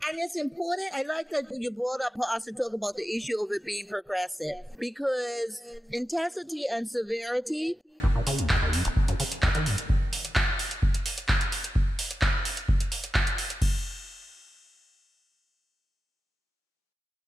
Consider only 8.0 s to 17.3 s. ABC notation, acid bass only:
X:1
M:4/4
L:1/16
Q:1/4=129
K:Ebm
V:1 name="Acid bass" clef=bass
E,, B,, D, D,, E,, E,, G,, E,,, z G,, D, z E,, E, G,, z | z16 | z16 | z16 |
z16 |]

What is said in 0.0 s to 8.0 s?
And it's important. I like that you brought up for us to talk about the issue of it being progressive because intensity and severity